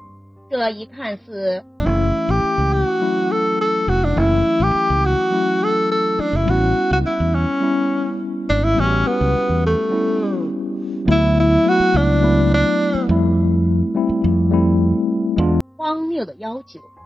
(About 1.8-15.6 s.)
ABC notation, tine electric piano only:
X:1
M:4/4
L:1/8
Q:1/4=104
K:D
V:1 name="Tine electric piano"
[E,A,CE]3 z [F,A,CE]3 z | [E,A,CE]3 z [F,A,CE]3 z | [G,B,CE]3 z [G,B,CE]3 z | [G,B,CFG]3 z [G,B,CE]3 z |
[F,A,B,E] z [F,A,B,E] z [F,A,B,E]3 [G,A,=CE]- | [G,A,=CE] z [G,A,CE] z [G,A,CE]3 [^G,B,D=F] |]